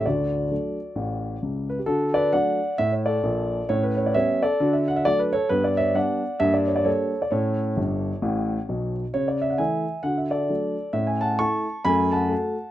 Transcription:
X:1
M:4/4
L:1/16
Q:"Swing" 1/4=132
K:D
V:1 name="Grand piano"
[FAd]12- [FAd]2 B G | [FA]2 [Bd]2 [df]4 e c [Ad]6 | c B c d [ce]2 [Ad]3 e f e d B [Ac]2 | B d [ce]2 [df]4 e d c d [Ac]3 d |
[Ac]12- [Ac]2 z2 | [K:A] c d e f [eg]4 f e [Ad]6 | e g [fa]2 [ac']4 [gb]2 [fa]6 |]
V:2 name="Grand piano" clef=bass
[D,,D,]4 [F,A,D]4 [A,,,A,,]4 [C,,C,]4 | D,4 [F,A,D]4 A,,4 [_B,,,_B,,]4 | [A,,C]4 [G,B,C]4 [D,F]4 [F,A,D]4 | [G,,B,]4 [G,B,D]4 [G,,_B,]4 [G,B,D]4 |
[A,,C]4 [G,,,G,,]4 [A,,,A,,]4 [B,,,B,,]4 | [K:A] C,4 [E,A,E]4 [D,F]4 [F,A,D]4 | [A,,C]4 [A,E]4 [F,,A,]4 [A,F]4 |]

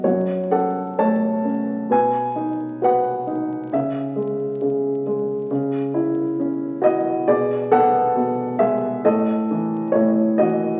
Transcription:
X:1
M:4/4
L:1/8
Q:1/4=67
K:Bmix
V:1 name="Grand piano"
[Fc] [Af] [ca]2 [Bg]2 [Bf]2 | [Ge]3 z4 [Fd] | [G=d] [Af]2 [Ge] [A^d]2 [Ec] [Fd] |]
V:2 name="Grand piano" clef=bass
F,, C A, C B,, D F D | C, G, C, G, C, E C E | B,, B, B,, G, A,, E, A,, E, |]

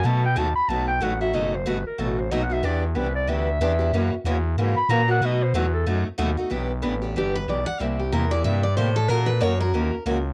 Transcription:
X:1
M:4/4
L:1/8
Q:"Swing" 1/4=186
K:Bphr
V:1 name="Clarinet"
a g a b a g f e | ^d c B ^A =A c (3d f e | d F B d e4- | e2 z3 b ^a f |
^d c B A2 z3 | [K:Clyd] z8 | z8 | z8 |]
V:2 name="Steel-string acoustic guitar"
z8 | z8 | z8 | z8 |
z8 | [K:Clyd] z4 G B d f | e G _B d e d c A | ^A B ^c A3 z2 |]
V:3 name="Steel-string acoustic guitar"
[B,,F,A,^DF] z [B,,F,A,DF] z [B,,F,A,DF] z [B,,F,A,DF] [A,DF] | [B,,F,A,^DF] z [B,,F,A,DF] z [B,,F,A,DF] z [B,,F,A,DF] [A,DF] | [E,B,DG] z [E,B,DG] z [E,B,DG] z [E,B,DG] [B,DG] | [^C,E,^A,^CF] z [C,E,A,CF] z [C,E,A,CF] z [C,E,A,CF] [A,CF] |
[B,,F,A,^DF] z [B,,F,A,DF] z [B,,F,A,DF] z [B,,F,A,DF] [A,DF] | [K:Clyd] [E,B,DG] z [E,B,DG] [B,DG] [E,B,DG] z [E,B,DG] z | [C,G,_B,EG] z [C,G,B,EG] [B,EG] [C,G,B,EG] z [C,G,B,EG] z | [E,^A,^CF^A] z [E,A,CFA] [CFA] [E,A,CFA] z [E,A,CFA] z |]
V:4 name="FM bass" clef=bass
B,,2 ^D,, D,, B,,,2 A,,,2 | F,,,2 G,,, G,,, A,,,2 B,,,2 | E,,2 C,,2 D,,2 E,,2 | F,, F,, E,,2 ^G,, G,, ^A,,2 |
B,,2 E,,2 F,, F,, ^D,, D,, | [K:Clyd] B,,,2 A,,,2 G,,,2 B,,, B,,, | C,,2 E,,2 G,,2 A,,2 | ^A,,2 F,,2 ^D,, D,, ^C,,2 |]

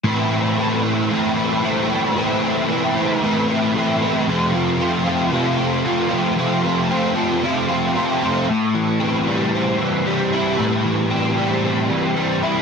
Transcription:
X:1
M:4/4
L:1/8
Q:1/4=114
K:Am
V:1 name="Overdriven electric guitar"
[A,,E,A,CE] [A,CE] [E,A,CE] [A,CE] [A,,E,A,CE] [A,CE] [E,A,CE] [A,CE] | [A,,E,A,CE] [A,CE] [E,A,CE] [A,CE] [A,,E,A,CE] [A,CE] [E,A,CE] [A,CE] | [F,,C,F,A,CF] [F,A,CF] [F,A,CF] [F,A,CF] [F,,C,F,A,CF] [F,A,CF] [F,A,CF] [F,A,CF] | [F,,C,F,A,CF] [F,A,CF] [F,A,CF] [F,A,CF] [F,,C,F,A,CF] [F,A,CF] [F,A,CF] [F,A,CF] |
A,, E, C G, C E, G, E | A,, E, C G, C E, G, E |]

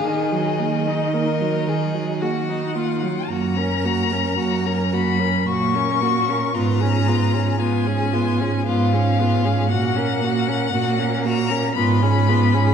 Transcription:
X:1
M:3/4
L:1/16
Q:1/4=56
K:Ebm
V:1 name="Violin"
e8 g4 | [K:F#] a6 b2 c'4 | a4 g4 e4 | f6 a2 b4 |]
V:2 name="Violin"
A4 B2 A2 G2 F2 | [K:F#] F A F A F A F A F A F A | E G E G E G E G E G E G | F A F A F A F A E G E G |]
V:3 name="Viola"
E, G, B, E B, G, E, G, B, E B, G, | [K:F#] A, C A, C A, C A, C A, C A, C | B, C B, C B, C B, C B, C B, C | A, C A, C A, C A, C B, C B, C |]
V:4 name="Cello" clef=bass
E,12 | [K:F#] F,,4 F,,4 A,,4 | G,,4 G,,4 G,,4 | A,,4 A,,4 G,,4 |]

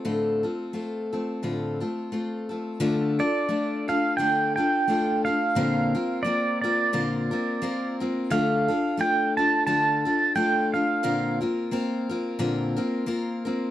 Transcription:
X:1
M:4/4
L:1/8
Q:"Swing" 1/4=88
K:Dm
V:1 name="Pedal steel guitar"
z8 | z d2 f g g2 f- | f2 d d4 z | f2 g a a2 g f- |
f z6 z |]
V:2 name="Steel-string acoustic guitar"
[A,,D,A,CFA] [A,CFA] [A,CFA] [A,CFA] [A,,D,A,CFA] [A,CFA] [A,CFA] [A,CFA] | [D,A,DFA] [DFA] [A,DFA] [DFA] [D,A,DFA] [DFA] [A,DFA] [DFA] | [B,,D,B,CFB] [B,CFB] [B,CFB] [B,CFB] [B,,D,B,CFB] [B,CFB] [B,CFB] [B,CFB] | [D,A,DFA] [DFA] [A,DFA] [DFA] [D,A,DFA] [DFA] [A,DFA] [DFA] |
[B,,D,B,CFB] [B,CFB] [B,CFB] [B,CFB] [B,,D,B,CFB] [B,CFB] [B,CFB] [B,CFB] |]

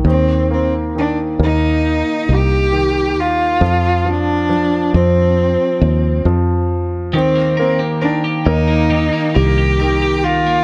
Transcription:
X:1
M:4/4
L:1/16
Q:1/4=68
K:Eblyd
V:1 name="Clean electric guitar"
z16 | z16 | [E,G] B, B G B G B B, [E,G] B, B G B G B B, |]
V:2 name="Cello"
C2 C2 D2 E4 G4 F2- | F2 D4 C6 z4 | C2 C2 D2 E4 G4 F2 |]
V:3 name="Grand piano" clef=bass
E,2 B,2 E,2 B,6 E,4 | F,2 F,2 F,2 F,6 F,4 | E,2 B,2 E,2 B,6 E,4 |]
V:4 name="Fingered electric bass" clef=bass
E,,6 E,,3 z C,,4 E,,2 | F,,6 F,,3 z E,,2 F,,4 | E,,6 E,,3 z C,,6 |]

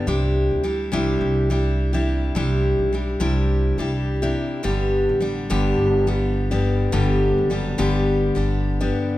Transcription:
X:1
M:4/4
L:1/16
Q:"Swing 16ths" 1/4=105
K:Clyd
V:1 name="Steel-string acoustic guitar"
[C,G,DEG]4 [G,DEG]2 [C,G,DEG]4 [G,DEG]3 [C,G,DEG]3 | [C,G,DEG]4 [G,DEG]2 [C,G,DEG]4 [G,DEG]3 [C,G,DEG]3 | [G,,D,G,B,DG]4 [G,B,DG]2 [G,,D,G,B,DG]4 [G,B,DG]3 [G,,D,G,B,DG]3 | [G,,D,G,B,DG]4 [G,B,DG]2 [G,,D,G,B,DG]4 [G,B,DG]3 [G,,D,G,B,DG]3 |]
V:2 name="Upright bass" clef=bass
C,,3 D,,3 C,,2 C,,8 | C,,3 B,,,3 C,,4 C,,4 z2 | G,,,3 A,,,3 G,,,2 G,,,8 | G,,,3 F,,,3 G,,,4 G,,,4 z2 |]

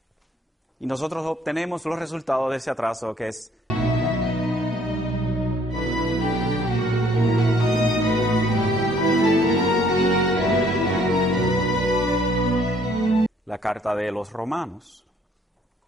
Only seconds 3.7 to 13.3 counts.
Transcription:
X:1
M:4/4
L:1/16
Q:1/4=126
K:Bphr
V:1 name="Violin section"
e4 ^d8- d2 z2 | [K:Bm] b4 g4 f4 ^a2 f2 | ^d'4 b4 g4 b2 a2 | ^a4 f4 e4 f2 a2 |
b8- b2 e2 f2 a2 |]
V:2 name="Violin section"
E4 ^D8- D2 z2 | [K:Bm] B4 G4 F4 ^A2 F2 | ^d4 B4 G4 B2 A2 | ^A4 F4 E4 F2 A2 |
B12 z4 |]
V:3 name="Cello section"
^D12- D2 z2 | [K:Bm] E4 D4 F4 E4 | ^D4 F4 G4 E4 | F4 ^A4 B4 A4 |
B12- B2 z2 |]
V:4 name="Viola section"
[^D,B,] [F,^D] [D,B,] [F,D] B,4 G,4 F,4 | [K:Bm] [D,D] [F,B,] [D,D] [F,B,] [D,D] [F,B,] [D,D] [F,B,] [^A,F] [F,^A] [A,F] [F,A] [A,F] [F,A] [A,F] [F,A] | [A,F] [B,^D] [A,F] [B,D] [A,F] [B,D] [A,F] [B,D] [G,E] [B,G] [G,E] [B,G] [G,E] [B,G] [G,E] [B,G] | [^A,F] [C^A] [A,F] [CA] [A,F] [CA] [A,F] [CA] [G,E] [B,G] [G,E] [B,G] [CE] [A,F] [CE] [A,F] |
[F,D] [B,F] [F,D] [B,F] D4 B,4 A,4 |]
V:5 name="Double bass section" clef=bass
B,,,16- | [K:Bm] B,,,8 ^A,,,8 | A,,,8 G,,,8 | F,,,8 G,,,4 F,,,4 |
B,,,12- B,,,2 z2 |]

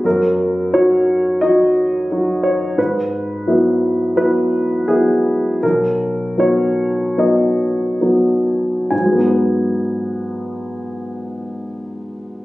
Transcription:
X:1
M:4/4
L:1/8
Q:1/4=80
K:G#m
V:1 name="Grand piano"
A2 c2 d2 z c | B4 B2 G2 | A2 c2 d2 z2 | [G,,F,G,B,DBg]8 |]
V:2 name="Grand piano"
F,,2 [F,DF]2 [F,DF]2 [F,DF]2 | G,,2 [F,B,E]2 [F,B,E]2 [F,B,E]2 | B,,,2 [F,B,D]2 [F,B,D]2 [F,B,D]2 | z8 |]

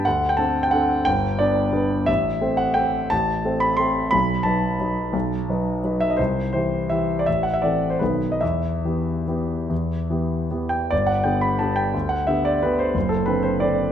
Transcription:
X:1
M:3/4
L:1/16
Q:1/4=174
K:Em
V:1 name="Grand piano"
f3 g a3 g f4 | g4 d4 z4 | e6 f2 g4 | a6 b2 c'4 |
b4 a8- | a8- a2 e ^d | c4 c4 e3 d | e2 f e d3 c B3 ^d |
e12- | e8 z2 g2 | [K:G] d2 f2 g2 b2 a2 g2- | g2 f2 e2 d2 B2 c2- |
c2 A2 B2 c2 d4 |]
V:2 name="Grand piano"
D,,4 [CDA]4 [CDA]4 | G,,,4 [B,DB]4 [B,DB]4 | A,,,4 [A,Cc]4 [A,Cc]4 | A,,,4 [A,Cc]4 [A,Cc]4 |
B,,,4 [F,^DB]4 [F,DB]4 | B,,,4 [F,^DB]4 [F,DB]4 | C,,4 [E,EG]4 [E,EG]4 | A,,,4 [E,CA]4 [B,,,^D,B,A]4 |
E,,4 [E,B,G]4 [E,B,G]4 | E,,4 [E,B,G]4 [E,B,G]4 | [K:G] G,,,4 [D,B,G]4 [D,B,G]4 | D,,4 [D,B,G]4 [D,B,G]4 |
F,,,4 [D,CA]4 [D,CA]4 |]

